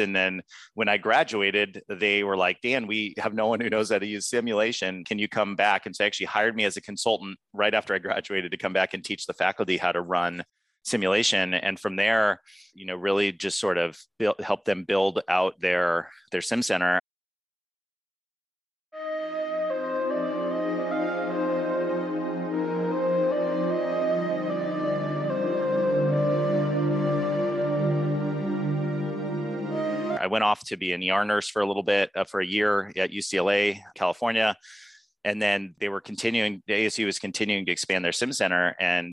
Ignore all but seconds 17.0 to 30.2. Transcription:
18.91 F3 D#5
19.03 C4
19.26 D#4 G#4
19.70 C5
20.10 D5
20.51 D#5
20.91 F5
21.30 C5
22.50 A#4
22.91 C5
23.31 D5
23.70 G3 D#5
23.96 D3
24.35 A#4
24.42 F4
24.49 D5
25.30 C5
26.12 D5
26.90 D5
28.51 G#3
28.88 D#4
28.98 C5
29.11 G4
29.69 D#5
30.10 F5

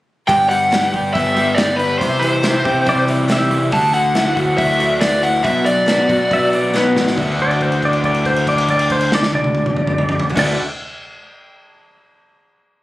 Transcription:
0.27 G1 G2 G3 B3 D4 G4 G5, kick, open hi-hat
0.49 G3 B3 D4 G4 F#5, open hi-hat
0.71 G3 B3 D4 G4, snare, open hi-hat
0.93 G1 B3 D4 G4, kick, open hi-hat
1.13 G1 G3 B3 D4 G4 E5, kick, open hi-hat
1.36 G3 B3 D4 G4, open hi-hat
1.55 G3 B3 D5, snare, open hi-hat
1.59 D4 G4
1.77 D4 B4, open hi-hat
1.98 C2 C3 E3 C4 C5, kick, open hi-hat
2.03 E4 G4
2.20 E3 E4 G4 C5, open hi-hat
2.25 C4
2.43 C3 E3 C4 E4 G4, snare, open hi-hat
2.64 C3 C4 E4 G4, kick, open hi-hat
2.85 C3 E3 G3 C4 E4 G4, kick, open hi-hat
2.89 D5
3.07 E3 C4 E4 G4, open hi-hat
3.28 C3 E3 G3 C4 E4 G4, snare, open hi-hat
3.32 E5
3.51 C2 E4, open hi-hat
3.71 D2 D3 E3 A3 D4 F#4 A5, kick, open hi-hat
3.93 D3 A3 D4 F#4 F#5, open hi-hat
4.15 D3 E3 A3 D4 E4 F#4, snare, open hi-hat
4.36 D2 A3 D4 F#4, kick, open hi-hat
4.57 D2 E3 A3 D4 F#4 E5, kick, open hi-hat
4.79 D3 A3 D4 F#4, open hi-hat
5.01 D3 E3 A3 D4 F#4 D5, snare, open hi-hat
5.23 E4 F#5, open hi-hat
5.43 B1 B2 F#3 B3 D4 F#4 E5, kick, open hi-hat
5.65 F#3 B3 D4 F#4 D5, open hi-hat
5.86 B2 F#3 B3 D4 F#4, snare, open hi-hat
6.07 B2 B3 D4 F#4, kick, open hi-hat
6.28 B2 F#3 B3 D4 F#4, kick, open hi-hat
6.33 E5
6.52 F#3 B3 D4 F#4 D5, open hi-hat
6.73 B2 F#3 B3 D4 F#4 B4, snare
6.95 A1 D4, snare
7.07 D3, snare
7.16 D2 D3 E3 D4 F#4, kick, crash
7.20 A3 A4
7.27 D4
7.32 F#4
7.39 D5, kick, crash
7.51 crash
7.61 C5, kick, crash
7.72 crash
7.82 D5, kick, crash
7.93 crash
8.04 D5, kick, crash
8.14 crash
8.25 C5, kick, crash
8.36 crash
8.47 D5, kick, crash
8.58 crash
8.68 D5, kick, crash
8.79 crash
8.90 C5, kick, crash
9.01 crash
9.12 D5, snare
9.23 snare
9.33 D5, high tom
9.44 high tom
9.55 high tom
9.66 mid tom
9.77 mid tom
9.87 mid tom
9.98 mid tom
10.09 mid tom
10.20 floor tom
10.29 D3, floor tom
10.36 D2 D3 E3 D4 F#4 A4 D5, kick, snare, crash
10.41 A3 D4
10.50 F#4

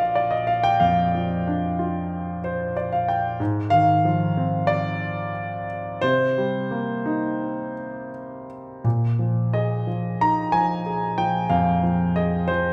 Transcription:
Already playing: A#2 F3 D4 F4 D5 D#5
0.00 F5
0.15 D5
0.31 D#5
0.47 F5
0.64 G5
0.80 F2 F5
1.15 F3
1.47 D4
1.79 F4
2.44 C5
2.77 D5
2.92 F5
3.08 G5
3.40 G#2
3.70 D#3 F5
4.05 F3
4.37 C4
4.67 D5
6.01 C3 C5
6.38 G3
6.71 A#3
7.06 D#4
8.84 A#2
9.19 F3
9.53 G#4 D#5
9.87 F3
10.21 D#4 A#5
10.52 F3 G#5
10.86 G#4
11.18 F3 G5
11.49 F2 F5
11.83 F3
12.16 G#4 D#5
12.48 F3 C5

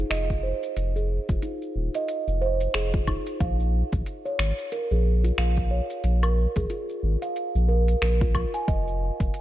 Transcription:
0.10 F1 D#5, finger snap, closed hi-hat, shaker
0.30 kick, closed hi-hat, shaker
0.43 C5
0.63 closed hi-hat, shaker
0.77 F1, closed hi-hat, shaker
0.96 G#4, shaker
1.29 F1 F4, kick, closed hi-hat, shaker
1.42 D#4, closed hi-hat, shaker
1.62 shaker
1.76 D#1
1.94 D#5, closed hi-hat, shaker
2.08 closed hi-hat, shaker
2.28 F1, shaker
2.42 C5
2.60 closed hi-hat, shaker
2.74 F1 G#4, finger snap, closed hi-hat, shaker
2.94 F4, kick, closed hi-hat, shaker
3.07 D#4, kick, low woodblock
3.27 closed hi-hat, shaker
3.40 A#1 F5, kick, closed hi-hat, shaker
3.60 shaker
3.92 A#1, kick, closed hi-hat, shaker
4.06 closed hi-hat, shaker
4.25 C#5, shaker
4.39 G#1, finger snap
4.58 closed hi-hat, shaker
4.72 A#4, closed hi-hat, shaker
4.91 A#1 G#4, shaker
5.24 F4, closed hi-hat, shaker
5.38 A#1 F5, finger snap, closed hi-hat, shaker
5.57 kick, closed hi-hat, shaker
5.71 C#5
5.90 closed hi-hat, shaker
6.04 A#1, closed hi-hat, shaker
6.23 A#4, low woodblock, shaker
6.56 A#1 G#4, kick, closed hi-hat, shaker
6.70 F4, closed hi-hat, shaker
6.89 shaker
7.03 G#1
7.22 F5, closed hi-hat, shaker
7.36 closed hi-hat, shaker
7.55 A#1, shaker
7.69 A#4
7.88 closed hi-hat, shaker
8.02 A#1 A#4, finger snap, closed hi-hat, shaker
8.21 F4, kick, closed hi-hat, shaker
8.35 A#4, kick, low woodblock
8.54 G#5, closed hi-hat, shaker
8.68 F1 D#5, kick, closed hi-hat, shaker
8.88 shaker
9.20 F1, kick, closed hi-hat, shaker
9.34 closed hi-hat, shaker

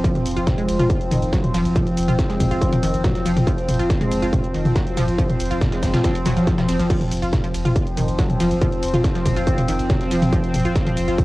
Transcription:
Already playing: F3 C4
0.04 F3, kick, closed hi-hat, shaker
0.15 closed hi-hat, mid tom, shaker
0.26 F1, open hi-hat, ride, shaker
0.31 closed hi-hat
0.36 F1 F4, closed hi-hat, shaker
0.47 kick, snare, closed hi-hat, mid tom, shaker
0.58 G#3, closed hi-hat, shaker
0.69 F1, open hi-hat, ride, shaker
0.79 F1 F4, closed hi-hat, mid tom, shaker
0.90 kick, closed hi-hat, shaker
1.01 closed hi-hat, shaker
1.11 F1 D#3, open hi-hat, mid tom, ride, shaker
1.22 F1, closed hi-hat, shaker
1.33 F#3, kick, snare, closed hi-hat, shaker
1.44 closed hi-hat, mid tom, shaker
1.54 F1 F3, snare, open hi-hat, ride, shaker
1.65 F1, closed hi-hat, shaker
1.76 F3, kick, closed hi-hat, mid tom, shaker
1.87 closed hi-hat, shaker
1.97 F1, open hi-hat, ride, shaker
2.03 closed hi-hat
2.08 F1 F4, closed hi-hat, mid tom, shaker
2.19 kick, snare, closed hi-hat, shaker
2.29 G#3, snare, closed hi-hat, shaker
2.40 F1, kick, open hi-hat, mid tom, ride, shaker
2.51 F1 F4, closed hi-hat, shaker
2.61 kick, closed hi-hat, shaker
2.72 closed hi-hat, mid tom, shaker
2.83 F1 D#3, open hi-hat, ride, shaker
2.94 F1, closed hi-hat, shaker
3.04 F#3, kick, snare, closed hi-hat, mid tom, shaker
3.15 snare, closed hi-hat, shaker
3.26 F1 F3, open hi-hat, ride, shaker
3.37 F1, closed hi-hat, mid tom, shaker
3.47 F3, kick, closed hi-hat, shaker
3.58 closed hi-hat, shaker
3.69 F1, open hi-hat, mid tom, ride, shaker
3.74 closed hi-hat
3.79 F1 F4, closed hi-hat, shaker
3.90 kick, snare, closed hi-hat, shaker
4.01 G#3, closed hi-hat, mid tom, shaker
4.11 F1, open hi-hat, ride, shaker
4.22 F1 F4, closed hi-hat, shaker
4.33 kick, closed hi-hat, mid tom, shaker
4.44 closed hi-hat, shaker
4.54 F1 D#3, open hi-hat, ride, shaker
4.65 F1, closed hi-hat, mid tom, shaker
4.76 F#3, kick, snare, closed hi-hat, shaker
4.87 closed hi-hat, shaker
4.97 F1 F3, snare, open hi-hat, mid tom, ride, shaker
5.08 F1, closed hi-hat, shaker
5.18 F3, kick, closed hi-hat, shaker
5.30 closed hi-hat, mid tom, shaker
5.40 F1, open hi-hat, ride, shaker
5.45 closed hi-hat
5.51 F1 F4, closed hi-hat, shaker
5.61 kick, snare, closed hi-hat, mid tom, shaker
5.72 G#3, snare, closed hi-hat, shaker
5.83 F1, kick, snare, open hi-hat, ride, shaker
5.94 F1 F4, snare, closed hi-hat, mid tom, shaker
6.04 kick, snare, closed hi-hat, shaker
6.15 closed hi-hat, shaker
6.26 F1 F#3, snare, open hi-hat, mid tom, ride, shaker
6.37 F1 F3, closed hi-hat, shaker
6.47 F3, kick, snare, closed hi-hat, shaker
6.58 F3, snare, closed hi-hat, mid tom, shaker
6.68 F1 C4, open hi-hat, ride, shaker
6.79 F1 F3, snare, closed hi-hat, shaker
6.90 F3 C4, kick, closed hi-hat, crash, shaker
7.01 closed hi-hat, mid tom, shaker
7.11 F1, open hi-hat, ride, shaker
7.17 closed hi-hat
7.22 F1 F4, closed hi-hat, shaker
7.33 kick, snare, closed hi-hat, mid tom, shaker
7.44 F3, closed hi-hat, shaker
7.54 F1, open hi-hat, ride, shaker
7.65 F1 F4, closed hi-hat, mid tom, shaker
7.76 kick, closed hi-hat, shaker
7.87 closed hi-hat, shaker
7.97 F1 D#3, open hi-hat, mid tom, ride, shaker
8.08 F1, closed hi-hat, shaker
8.18 F#3, kick, snare, closed hi-hat, shaker
8.29 closed hi-hat, mid tom, shaker
8.40 F1 F3, snare, open hi-hat, ride, shaker
8.51 F1, closed hi-hat, shaker
8.61 F3, kick, closed hi-hat, mid tom, shaker
8.72 closed hi-hat, shaker
8.83 F1, open hi-hat, ride, shaker
8.94 F1 F4, closed hi-hat, mid tom, shaker
9.04 kick, snare, closed hi-hat, shaker
9.15 F3, snare, closed hi-hat, shaker
9.26 F1, kick, open hi-hat, mid tom, ride, shaker
9.37 F1 F4, closed hi-hat, shaker
9.47 kick, closed hi-hat, shaker
9.58 closed hi-hat, mid tom, shaker
9.69 F1 D#3, open hi-hat, ride, shaker
9.79 F1, closed hi-hat, shaker
9.90 F#3, kick, snare, closed hi-hat, mid tom, shaker
10.01 snare, closed hi-hat, shaker
10.11 F1 F3, open hi-hat, ride, shaker
10.22 F1, closed hi-hat, mid tom, shaker
10.33 F3, kick, closed hi-hat, shaker
10.44 closed hi-hat, shaker
10.54 F1, open hi-hat, mid tom, ride, shaker
10.60 closed hi-hat
10.65 F1 F4, closed hi-hat, shaker
10.76 kick, snare, closed hi-hat, shaker
10.87 F3, closed hi-hat, mid tom, shaker
10.97 F1, open hi-hat, ride, shaker
11.08 F1 F4, closed hi-hat, shaker
11.18 kick, closed hi-hat, mid tom, shaker

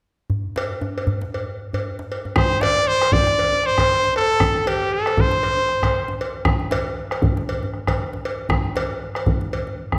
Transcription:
0.30 djembe slap, djembe bass
0.56 cowbell, djembe slap
0.81 djembe tone
0.98 cowbell
1.07 djembe slap, djembe bass
1.21 djembe slap
1.34 cowbell
1.73 cowbell, djembe bass
1.99 djembe slap
2.12 cowbell
2.25 djembe tone
2.36 C5, bombo rim, bombo low, djembe bass
2.50 djembe slap, djembe tone
2.61 D5, bombo rim, cowbell, djembe slap
2.88 C5
3.02 bombo rim, cowbell
3.12 D5, bombo low, djembe bass
3.27 bombo rim, djembe slap
3.39 cowbell
3.53 djembe tone
3.64 C5, bombo rim, djembe slap
3.78 bombo rim, bombo low, cowbell, djembe bass
3.89 djembe slap
4.04 djembe slap
4.16 A4, cowbell
4.30 djembe slap
4.40 bombo rim, bombo low, djembe bass
4.55 djembe slap, djembe tone
4.66 G4, bombo rim, cowbell
4.93 A4
5.06 bombo rim, cowbell
5.17 C5, bombo low, djembe bass
5.31 bombo rim, djembe slap
5.43 cowbell
5.57 djembe tone
5.69 bombo rim
5.83 bombo rim, bombo low, cowbell, djembe bass
5.94 djembe slap
6.08 djembe slap
6.21 cowbell
6.34 djembe slap
6.45 bombo rim, bombo low, djembe bass
6.60 djembe slap, djembe tone
6.71 bombo rim, cowbell, djembe slap
7.11 bombo rim, cowbell
7.22 bombo low, djembe bass
7.37 bombo rim, djembe slap
7.49 cowbell
7.63 djembe tone
7.74 bombo rim, djembe slap
7.87 bombo rim, bombo low, cowbell, djembe bass
7.99 djembe slap
8.13 djembe slap
8.25 cowbell
8.38 djembe slap
8.49 bombo rim, bombo low, djembe bass
8.64 djembe tone
8.75 bombo rim, cowbell, djembe slap
8.90 djembe slap
9.15 bombo rim, cowbell
9.26 bombo low, djembe bass
9.41 djembe slap
9.52 cowbell, djembe slap
9.67 djembe slap, djembe tone
9.78 djembe slap
9.92 bombo rim, bombo low, djembe slap, djembe bass

